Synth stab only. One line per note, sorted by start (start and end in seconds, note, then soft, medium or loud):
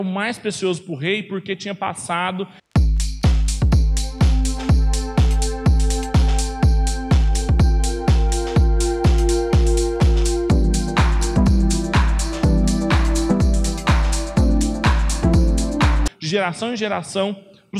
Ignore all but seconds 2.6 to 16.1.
10.49 11.32 E3 medium
10.49 11.33 G3 medium
10.49 11.33 B3 medium
10.49 11.33 D4 medium
11.35 12.40 E3 medium
11.35 12.41 G3 medium
11.35 12.41 B3 medium
11.35 12.41 E4 loud
12.43 13.26 E3 medium
12.43 13.26 G3 medium
12.43 13.26 B3 medium
12.43 13.27 D4 medium
13.29 14.11 E3 medium
13.29 14.11 G3 medium
13.29 14.12 B3 medium
13.29 14.12 E4 loud
14.36 15.20 F3 medium
14.36 15.20 A3 medium
14.36 15.20 C4 medium
14.36 15.20 D4 medium
15.22 16.08 F3 medium
15.22 16.08 A3 medium
15.22 16.08 C4 medium
15.22 16.08 E4 loud